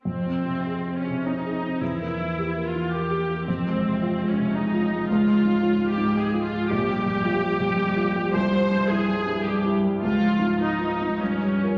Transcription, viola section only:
\new Staff \with { instrumentName = "Viola section" } { \time 3/4 \key f \minor \tempo 4 = 109 c'4. des'8 ees'4 | e'4. f'8 g'4 | c'4. des'8 ees'4 | f'4. g'8 aes'8 f'8 |
g'2. | c''4 aes'4 g'8 r8 | f'4 ees'4 des'4 | }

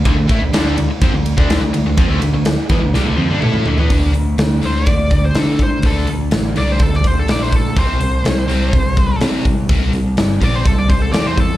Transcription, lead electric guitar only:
\new Staff \with { instrumentName = "Lead electric guitar" } { \time 4/4 \key d \minor \tempo 4 = 124 r1 | r1 | r4. c''16 d''4 c''16 a'8 c''8 | a'8 r4 d''16 c''16 a'16 d''16 c''16 a'16 d''16 c''16 a'8 |
c''2. r4 | r4. d''16 c''16 a'16 d''16 c''16 a'16 d''16 c''16 a'8 | }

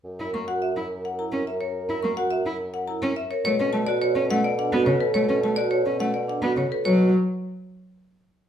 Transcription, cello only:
\new Staff \with { instrumentName = "Cello" } { \time 3/4 \key b \minor \tempo 4 = 106 r16 e'16 ais16 r8 e'16 r8. cis'16 r8 | r16 e'16 ais16 r8 e'16 r8. cis'16 r8 | a16 cis'16 a16 r8 cis'16 a16 r8 b16 cis16 r16 | a16 cis'16 a16 r8 cis'16 a16 r8 b16 cis16 r16 |
fis8 r2 r8 | }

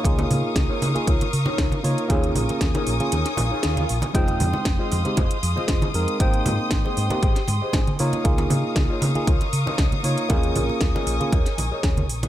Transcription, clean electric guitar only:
\new Staff \with { instrumentName = "Clean electric guitar" } { \time 4/4 \key des \lydian \tempo 4 = 117 << { r1 | r1 | r1 | r4. c''16 ees''16 g''4 aes''8 bes''8 |
r1 | r2. aes''4 | } \\ { <ees' f' bes' des''>4 r16 <ees' f' bes' des''>16 r8 <ees' f' bes' des''>8 r16 <ees' f' bes' des''>8. r8 | <ees' aes' bes' des''>8 r8. <ees' aes' bes' des''>16 r8 <ees' aes' bes' des''>8 r16 <ees' aes' bes' des''>8. r8 | <f' aes' c'' ees''>8 r8. <f' aes' c'' ees''>16 r8 <f' aes' c'' ees''>8 r16 <f' aes' c'' ees''>8. r8 | <g' aes' c'' ees''>8 r8. <g' aes' c'' ees''>16 r8 <g' aes' c'' ees''>8 r16 <g' aes' c'' ees''>8. <f' bes' des'' ees''>8~ |
<f' bes' des'' ees''>4 r16 <f' bes' des'' ees''>16 r8 <f' bes' des'' ees''>8 r16 <f' bes' des'' ees''>8. r8 | <aes' bes' des'' ees''>8 r8. <aes' bes' des'' ees''>16 r8 <aes' bes' des'' ees''>8 r16 <aes' bes' des'' ees''>8. r8 | } >> }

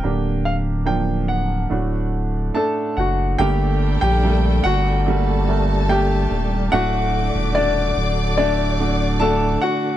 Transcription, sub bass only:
\new Staff \with { instrumentName = "Sub bass" } { \clef bass \time 4/4 \key d \phrygian \tempo 4 = 72 d,,2 d,,4 r8 fis,,8 | \key g \minor g,,8. bes,,8. g,,2 ees,,8 | d,,8. ees,,8. d,,2 r8 | }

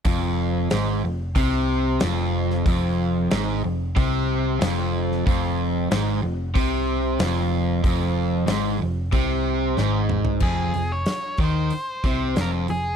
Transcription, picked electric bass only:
\new Staff \with { instrumentName = "Picked electric bass" } { \clef bass \time 4/4 \key f \minor \tempo 4 = 93 f,,4 aes,,8 f,,8 c,4 f,,4 | f,,4 aes,,8 f,,8 c,4 f,,4 | f,,4 aes,,8 f,,8 c,4 f,,4 | f,,4 aes,,8 f,,8 c,4 aes,,4 |
f,,8 f,,8 r8 ees,8 r8 c,8 f,,8 f,,8 | }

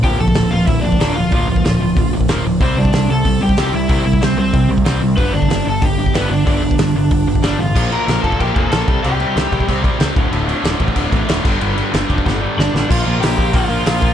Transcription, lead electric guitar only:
\new Staff \with { instrumentName = "Lead electric guitar" } { \time 4/4 \key bes \lydian \tempo 4 = 187 <g' g''>8 <a' a''>4 <f' f''>8 <e' e''>8 <d' d''>4 <f' f''>8~ | <f' f''>2~ <f' f''>8 r4. | <c' c''>8 <d' d''>4 <a' a''>4 <g' g''>4 <e' e''>8 | <e' e''>4 <c' c''>8 <c' c''>4 r4. |
<b b'>8 <d' d''>4 <a' a''>8 <g' g''>4 <b b'>8 <d' d''>8~ | <d' d''>2. <d' d''>8 <f' f''>8~ | <f' f''>8 <bes' bes''>4 <a' a''>8 <g' g''>8 <a' a''>4. | <g' g''>2 r2 |
r1 | r2. <d' d''>4 | <f' f''>4 <g' g''>4 <f' f''>4 <f' f''>4 | }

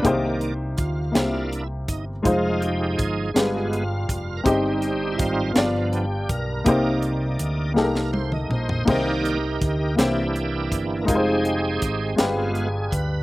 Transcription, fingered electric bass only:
\new Staff \with { instrumentName = "Fingered electric bass" } { \clef bass \time 6/8 \key c \minor \tempo 4. = 54 c,4 d,8 c,4 g,,8 | f,,4 g,,8 g,,4 f,,8 | g,,4 aes,,8 g,,4 b,,8 | c,4 d,8 c,4 bes,,8 |
c,4 d,8 c,4 g,,8 | f,,4 aes,,8 g,,4 d,8 | }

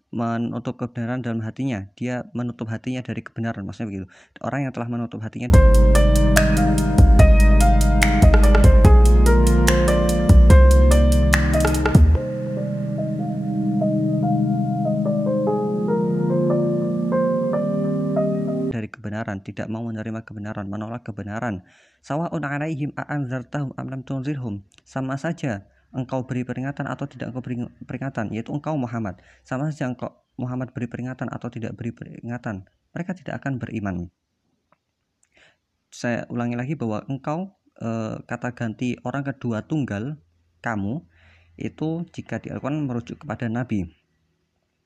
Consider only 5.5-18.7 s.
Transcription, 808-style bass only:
\new Staff \with { instrumentName = "808-style bass" } { \clef bass \time 4/4 \key aes \lydian \tempo 4 = 145 aes,,2.~ aes,,8 aes,,8 | aes,,2~ aes,,8 aes,,4 aes,,8 | bes,,2.~ bes,,8 bes,,8 | c,2.~ c,8 ees,8 |
r1 | r1 | r1 | r1 | }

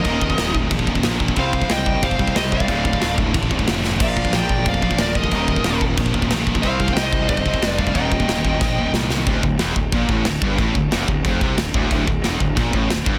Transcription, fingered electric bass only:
\new Staff \with { instrumentName = "Fingered electric bass" } { \clef bass \time 4/4 \key d \phrygian \tempo 4 = 182 ees,,4 ees,,4 bes,,8 ees,,8 bes,,4 | c,4 c,4 g,,8 c,8 c,4 | d,,4 d,,4 a,,8 d,,8 f,,4 | bes,,4 bes,,4 f,,8 bes,,8 d,,4 |
ees,,4 ees,,4 bes,,8 ees,,8 bes,,4 | c,4 c,4 g,,8 c,8 f,,4 | ees,,4 ees,,4 bes,,8 ees,,8 c,4 | d,,8 d,,8 e,,8 d,,8 bes,,8 a,,8 d,,8 g,,8 |
a,,8 d,,8 e,,8 d,,8 f,,8 c,8 d,,8 d,,8 | d,,8 d,,8 e,,8 d,,8 bes,,8 a,,8 d,,8 g,,8 | }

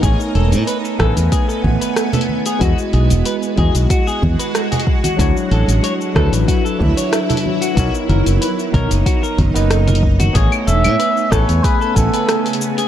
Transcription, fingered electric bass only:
\new Staff \with { instrumentName = "Fingered electric bass" } { \clef bass \time 4/4 \key a \major \tempo 4 = 93 a,,16 r16 e,,16 a,16 r8 a,,16 e,16 r8 a,,16 r4 r16 | e,16 r16 b,,16 e,,16 r8 e,16 b,,16 r8 e,16 r4 r16 | d,16 r16 a,,16 a,,16 r8 d,16 a,,16 r8 d,16 r4 r16 | b,,16 r16 fis,,16 fis,,16 r8 b,,16 fis,,16 r8 fis,,16 fis,,4~ fis,,16 |
a,,16 r16 e,,16 a,16 r8 a,,16 e,16 r8 a,,16 r4 r16 | }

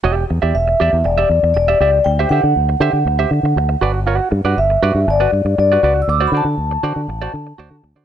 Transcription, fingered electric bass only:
\new Staff \with { instrumentName = "Fingered electric bass" } { \clef bass \time 4/4 \key e \minor \tempo 4 = 119 e,,8 e,16 e,16 e,,8 e,16 e,16 e,,8 e,16 e,16 e,,8 cis,8 | d,8 d16 d16 d,8 d16 d16 d,8 d16 d16 d,8 g,,8~ | g,,8 g,16 g,16 g,,8 g,16 g,16 g,,8 g,16 g,16 g,8 cis,8 | d,8 d16 d16 d,8 d16 d16 a,,8 d8 d,16 d16 d,16 d16 | }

